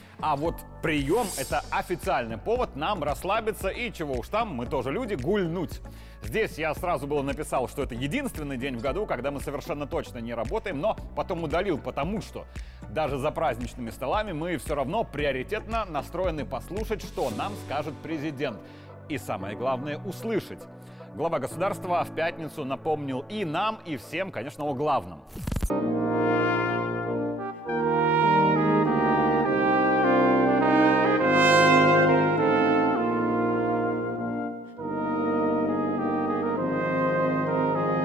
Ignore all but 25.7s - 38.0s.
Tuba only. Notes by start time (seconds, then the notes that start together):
Already playing: C2
25.81 A#1
27.67 D#2
28.86 D2
29.45 C2
31.20 G#1
32.37 A1
32.97 A#1
34.18 A#1
34.78 G1
36.56 G#1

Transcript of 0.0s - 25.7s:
А вот прием— это официальный повод нам расслабиться и, чего уж там, мы тоже люди, гульнуть. Здесь я сразу было написал, что это единственный день в году, когда мы совершенно точно не работаем, но потом удалил, потому что даже за праздничными столами мы все равно приоритетно настроены послушать, что нам скажет президент. И самое главное— услышать. Глава государства в пятницу напомнил и нам, и всем, конечно, о главном.